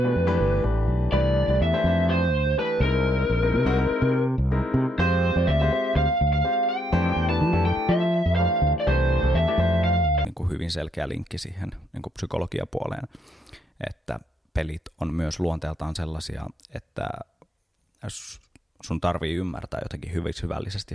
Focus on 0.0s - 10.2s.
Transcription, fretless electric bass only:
0.00 0.14 B2 medium
0.16 0.37 F2 medium
0.40 0.62 G1 medium
0.64 0.86 A1 medium
0.88 1.10 B1 medium
1.12 1.45 C2 medium
1.48 1.59 C2 medium
1.61 1.72 E2 medium
1.84 2.32 F2 medium
2.32 2.54 D2 medium
2.80 3.23 C2 medium
3.29 3.55 A#1 medium
3.53 3.64 C3 medium
3.65 3.87 C2 medium
3.90 muted fretless electric bass stroke soft
4.02 4.34 C3 medium
4.38 4.60 C2 medium
4.74 4.85 C3 medium
4.98 5.31 F2 medium
5.36 5.46 F2 medium
5.48 5.69 D2 medium
5.95 6.06 D2 medium
6.21 6.42 D2 medium
6.93 7.14 F2 medium
7.16 7.42 E2 medium
7.41 7.51 F3 medium
7.53 7.74 F2 medium
7.77 muted fretless electric bass stroke soft
7.89 8.21 F3 medium
8.26 8.47 F2 medium
8.62 8.72 D2 medium
8.87 9.18 C2 medium
9.23 9.33 C2 medium
9.34 9.45 E2 medium
9.58 10.07 F2 medium
10.07 10.25 D2 medium

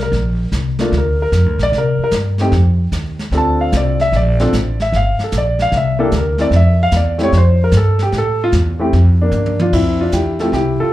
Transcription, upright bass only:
0.00 0.11 C2 medium
0.12 0.51 A#1 medium
0.52 0.91 C2 medium
0.92 1.31 D2 medium
1.32 1.46 F2 medium
1.46 1.58 D2 medium
1.58 1.71 A#1 medium
1.72 1.97 C3 medium
1.99 muted upright bass stroke soft
2.11 2.51 G2 medium
2.52 2.91 F2 medium
2.92 3.31 D#2 medium
3.31 3.71 D2 medium
3.73 4.12 C2 medium
4.12 4.51 A#1 medium
4.53 4.92 A1 medium
4.92 5.17 G1 medium
5.20 muted upright bass stroke soft
5.32 5.71 A#1 medium
5.72 6.11 C2 medium
6.12 6.50 D2 medium
6.51 6.91 F2 medium
6.92 7.31 E2 loud
7.32 7.71 F2 medium
7.72 8.11 G2 medium
8.12 8.52 A2 medium
8.53 8.92 E2 loud
8.93 9.31 F2 loud
9.31 9.71 G2 medium
9.73 10.12 F2 medium
10.13 10.52 E2 medium
10.52 10.77 C2 medium
10.80 muted upright bass stroke soft

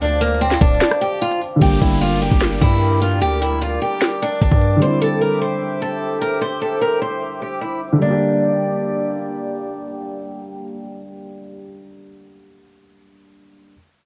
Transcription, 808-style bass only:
0.00 0.57 D2 loud
0.61 0.81 D1 loud
1.61 1.81 G1 loud
1.82 2.29 G1 loud
2.31 2.60 G1 loud
2.62 3.23 G2 loud
3.21 3.78 D2 loud
4.41 4.51 G1 loud
4.52 4.80 G2 loud

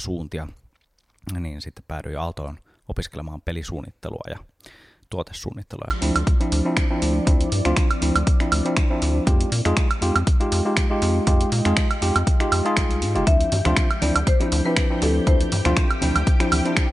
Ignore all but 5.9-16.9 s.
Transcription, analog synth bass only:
6.02 6.11 D2 medium
6.16 6.23 D2 medium
6.52 6.61 D2 loud
7.02 7.20 D2 loud
7.27 7.45 D2 medium
7.52 7.61 G2 medium
7.65 7.73 D2 medium
8.02 8.11 D2 medium
8.15 8.23 D2 loud
8.52 8.61 D2 loud
9.02 9.20 D2 medium
9.27 9.45 F2 medium
9.52 9.61 A#2 medium
9.65 9.73 F2 medium
10.02 10.11 F2 medium
10.15 10.23 F2 medium
10.52 10.61 F2 medium
11.02 11.20 F2 loud
11.27 11.45 F2 medium
11.52 11.61 A#2 medium
11.66 11.73 F2 medium
12.02 12.11 F2 medium
12.16 12.23 F2 medium
12.52 12.61 F2 loud
12.77 13.03 C2 medium
13.02 13.17 G#2 loud
13.16 13.23 F1 loud
13.27 13.45 D2 medium
13.52 13.61 G2 medium
13.66 13.73 D2 medium
14.02 14.11 D2 medium
14.16 14.23 D2 medium
14.52 14.61 D2 loud
15.02 15.20 D2 loud
15.27 15.45 D2 medium
15.52 15.61 G2 medium
15.66 15.73 D2 loud
16.02 16.11 D2 medium
16.16 16.23 D2 medium
16.52 16.61 D2 medium

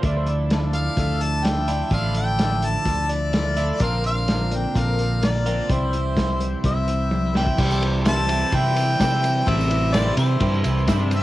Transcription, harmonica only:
0.74 1.24 F5 medium
1.22 1.46 A5 loud
1.45 1.92 G5 medium
1.93 2.15 F5 medium
2.17 2.67 G5 loud
2.66 3.13 A5 loud
3.11 3.81 D5 medium
3.83 4.04 F5 medium
4.06 4.57 F5 loud
4.55 4.80 G5 medium
4.79 5.27 F5 medium
5.25 5.74 D5 medium
5.72 6.49 C5 medium
6.66 7.32 E5 medium
7.36 7.80 G5 medium
8.08 8.56 A5 loud
8.55 9.50 G5 loud
9.48 9.96 E5 loud
9.95 10.17 D5 loud
10.18 10.62 C5 medium
11.15 11.22 F5 medium

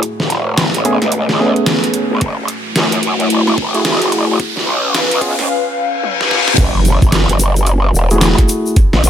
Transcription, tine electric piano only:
0.85 0.96 A3 medium
0.85 0.96 B3 medium
0.85 0.96 C#4 medium
0.85 0.96 G#4 medium
1.40 2.20 A3 medium
1.40 2.20 B3 medium
1.40 2.20 C#4 medium
1.40 2.20 G#4 medium
3.74 4.38 A3 medium
3.74 4.38 E4 medium
3.74 4.38 F#4 medium
3.74 4.38 G#4 medium
5.21 5.33 B3 medium
5.21 5.33 C#4 medium
5.21 5.33 F4 medium
5.21 5.33 G#4 medium
8.11 8.75 A3 medium
8.11 8.75 E4 medium
8.11 8.75 F#4 medium
8.11 8.75 G#4 medium

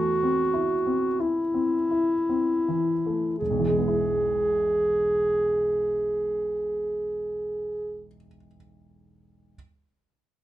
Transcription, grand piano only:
0.00 3.36 E2 soft
0.00 0.11 E3 soft
0.00 0.41 A3 soft
0.23 0.73 C4 soft
0.54 1.05 E4 soft
0.87 1.40 C4 soft
1.20 1.75 E4 soft
1.54 2.13 C4 soft
1.91 2.52 E4 soft
2.29 2.91 C4 soft
2.68 3.27 E3 soft
3.06 3.40 A3 soft
3.41 8.07 E1 soft
3.50 8.17 B1 soft
3.60 8.26 E3 soft
3.69 8.35 G#3 soft
3.79 8.45 B3 soft
3.88 8.54 E4 soft

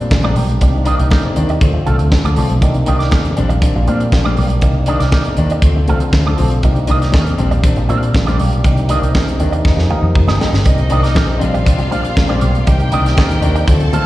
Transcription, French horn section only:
0.00 0.59 G3 medium
0.00 1.59 A#3 medium
0.00 1.59 D4 medium
0.62 1.61 C3 medium
0.62 1.61 D#4 medium
1.62 2.62 D3 medium
1.62 2.61 A3 medium
1.62 2.61 C4 medium
1.62 2.62 F4 medium
2.61 3.36 C3 medium
2.61 5.60 A#3 medium
2.61 5.60 D4 medium
2.61 3.36 D#4 medium
3.38 4.62 G3 medium
4.63 5.62 C3 medium
4.63 5.62 D#4 medium
5.64 6.63 D3 medium
5.64 6.63 A3 medium
5.64 6.63 C4 medium
5.64 6.63 F4 medium
6.64 7.38 C3 medium
6.64 9.63 A#3 medium
6.64 9.62 D4 medium
6.64 7.39 D#4 medium
7.39 8.63 G3 medium
8.65 9.65 C3 medium
8.65 10.48 D#4 medium
9.64 10.48 F3 medium
9.64 10.48 G4 medium
9.64 10.48 A#4 medium
10.65 11.40 C3 medium
10.65 11.38 A#3 medium
10.65 13.65 C4 medium
10.65 11.40 D#4 medium
11.39 12.65 G3 medium
11.39 13.65 A#3 medium
12.68 13.67 C3 medium
12.68 13.67 D#4 medium
13.68 14.05 D3 medium
13.68 14.05 A3 medium
13.68 14.05 C4 medium
13.68 14.05 F4 medium

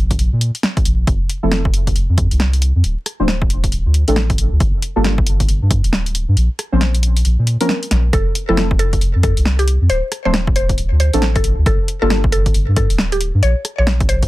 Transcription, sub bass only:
0.00 0.17 A#1 loud
0.19 0.31 A#1 medium
0.33 0.51 A#2 medium
0.85 1.05 A#1 medium
1.07 1.19 F1 medium
1.43 1.94 F1 loud
1.96 2.07 F1 medium
2.09 2.27 F2 medium
2.31 2.72 C2 loud
2.75 2.83 F2 medium
2.84 2.95 D1 medium
3.19 3.70 D1 loud
3.72 3.84 D1 medium
3.86 4.04 D2 medium
4.08 4.49 A1 loud
4.52 4.59 D2 loud
4.60 4.72 G1 loud
4.96 5.47 G1 loud
5.48 5.60 G1 medium
5.62 5.80 G2 medium
5.84 6.25 D1 loud
6.28 6.35 G2 loud
6.37 6.48 A#1 medium
6.72 7.23 A#1 loud
7.25 7.37 A#1 medium
7.39 7.57 A#2 medium
7.91 8.11 A#1 medium
8.13 8.25 F1 loud
8.49 9.00 F1 loud
9.01 9.13 F1 medium
9.15 9.33 F2 medium
9.37 9.78 C2 loud
9.81 9.88 F2 loud
9.90 10.01 D1 loud
10.25 10.76 D1 loud
10.78 10.90 D1 medium
10.91 11.10 D2 loud
11.13 11.55 A1 loud
11.58 11.65 D2 loud
11.66 11.78 G1 loud
12.02 12.52 G1 loud
12.54 12.66 G1 medium
12.68 12.86 G2 medium
12.90 13.31 D1 loud
13.34 13.41 G2 loud
13.43 13.54 A#1 loud
13.78 14.28 A#1 loud

